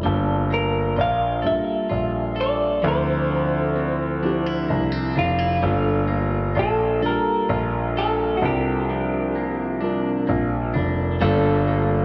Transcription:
0.03 G1 G3 A#3 D4 F4 A5
0.50 A#3 A#4
0.96 A#1 F4
1.01 F5
1.42 A#1 G3 A#3 D4 F4 G4 A4
1.47 E5
1.89 A#1 F4
2.36 A4
2.41 D5
2.82 D2 D3 F3 C4 D4 E4 A4
2.88 C5
3.30 F3
3.76 C4
4.23 F3 C4 D4 E4 G4
4.46 E4
4.69 C2 A#3
4.92 C4
5.15 F1 D4 F4
5.39 E4
5.62 G1 G3 A3 D4 F4 A4
5.70 A#3
6.07 A#3
6.55 A#1 F4
6.59 A4
7.01 A#1 G3 A#3 D4 F4 A4
7.06 A#4
7.10 G4
7.49 A#1 F4
7.97 A4
8.37 G3 F#4
8.42 C2 C3 C4 D4 F4 G4 A#4
8.89 F3
9.35 A#3
9.81 G3 C4 D4 F4 A#4
10.27 A#1 A#3
10.74 F1 D4
11.21 G1 G3 A#3 D4 F4 A4
11.68 A#3

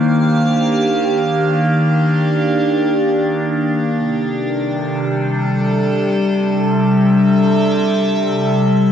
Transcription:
Already playing: D#3 A#3 D4 G4 C5 F5
3.93 C3
4.17 A4
4.24 G3
6.29 E5

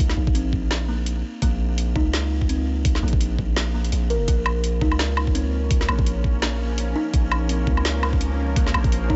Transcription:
Already playing: C#2
0.10 snare
0.17 A#1
0.27 kick
0.35 C4, closed hi-hat
0.53 kick
0.71 snare, closed hi-hat
0.89 A#3
1.06 closed hi-hat
1.42 A#1 A#3, kick, closed hi-hat
1.78 closed hi-hat
1.96 C#2 D#4, kick
2.13 snare, closed hi-hat
2.41 kick
2.49 C4, closed hi-hat
2.85 kick, closed hi-hat
2.95 snare
3.03 A#1 A#3
3.08 closed hi-hat
3.13 kick
3.21 closed hi-hat
3.39 A#1, kick
3.56 A#3, snare, closed hi-hat
3.74 A#3
3.84 closed hi-hat
3.92 A#1, closed hi-hat
4.10 A#4, closed hi-hat
4.28 A#1 F3 A#3, kick, closed hi-hat
4.42 C#4, low woodblock
4.48 A#3
4.54 A#4
4.64 closed hi-hat
4.81 C#2 D#4, kick
4.92 low woodblock
4.99 snare, closed hi-hat
5.17 low woodblock
5.27 kick
5.35 C4, closed hi-hat
5.71 kick, closed hi-hat
5.81 snare
5.88 A#1 A#3, low woodblock
5.99 kick
6.06 closed hi-hat
6.24 kick
6.42 A#3, snare, closed hi-hat
6.78 closed hi-hat
6.96 D#4
7.14 A#1, kick, closed hi-hat
7.32 low woodblock
7.49 C4, closed hi-hat
7.67 C#2, kick
7.77 low woodblock
7.85 snare, closed hi-hat
8.03 A#3, low woodblock
8.13 kick
8.21 closed hi-hat
8.56 A#3, kick, closed hi-hat
8.67 snare
8.74 A#1, low woodblock
8.84 kick, closed hi-hat
8.92 closed hi-hat
9.10 D#4, kick

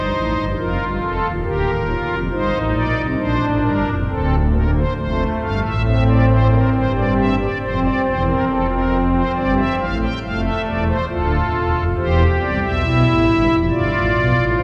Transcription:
Already playing: G1 G2 D#4 C5
0.13 A1 A2
0.36 G1 G2
0.58 F1 F2 F4 A#4
0.79 G1 G2
1.00 F1 F2 A4
1.21 D#1 D#2
1.44 D1 D2 G4 A#4
1.66 D#1 D#2
1.88 F4
2.09 F1 F2
2.31 G1 G2 D#4 C5
2.53 A1 A2
2.74 A#1 A#2 D5
2.96 C2 C3
3.18 A#1 A#2 D4 C5
3.39 A1 A2
3.62 G1 G2 A#4
3.85 F1 F2
4.08 D1 D2 C4 A4
4.52 A#3 A#4
4.75 C5
4.96 F1 F2 A3 C5
5.41 G1 G2 F5
5.63 A1 A2 E5
5.84 C4 E5
6.07 D5
6.29 C5
6.51 A#4
6.73 G1 G2 C5
6.94 D5
7.17 E5
7.40 D5
7.61 F1 F2 C4 C5
7.83 D5
8.05 E1 E2 C5
8.26 A#4
8.48 F1 F2 A4
8.71 A#4
9.14 C5
9.35 G1 G2 D5
9.57 E5
9.79 A1 A2 F5
10.01 G5
10.23 F1 F2 A3 F5
10.43 E5
10.65 E1 E2 D5
10.87 C5
11.08 D1 D2 F4 A4
11.52 E1 E2
11.73 F1 F2
11.96 E1 E2 G4 C5
12.40 C2 C3 D5
12.63 B1 B2 E5
12.84 B1 B2 E4
13.06 A1 A2
13.29 G1 G2
13.50 F1 F2
13.70 G1 G2 F4 D5
13.92 A1 A2
14.14 B1 B2
14.35 A1 A2
14.57 G1 G2 C5

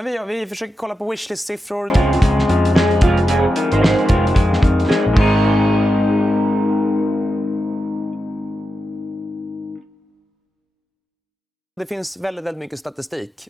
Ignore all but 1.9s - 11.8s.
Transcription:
Already playing: C#3 F3 G#3
1.94 C#2 G#3 C4 F4, kick, closed hi-hat
2.13 closed hi-hat
2.22 C#2 G#3, kick, closed hi-hat
2.39 snare
2.49 F2 F3, closed hi-hat
2.65 closed hi-hat
2.75 G#3 C4 G#4, snare
2.91 closed hi-hat
3.01 F1 F2 G#3 F4, kick, closed hi-hat
3.18 closed hi-hat
3.28 F2 C4 G#4, closed hi-hat
3.56 D#3, closed hi-hat
3.72 G#1 D#4 C5, closed hi-hat
3.82 G#3 D#4 C5, snare
3.98 closed hi-hat
4.09 F1 G#3 C4 F4, kick, closed hi-hat
4.27 closed hi-hat
4.35 F2 G#3, kick, closed hi-hat
4.53 snare
4.62 F2 D#3, kick, closed hi-hat
4.80 closed hi-hat
4.89 G#3 C4 G#4, snare
5.06 A#1
5.13 G#1 G#2 D#3 G#3, kick, crash
5.19 C4 D#4

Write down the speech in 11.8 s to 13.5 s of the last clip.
Det finns väldigt, väldigt mycket statistik.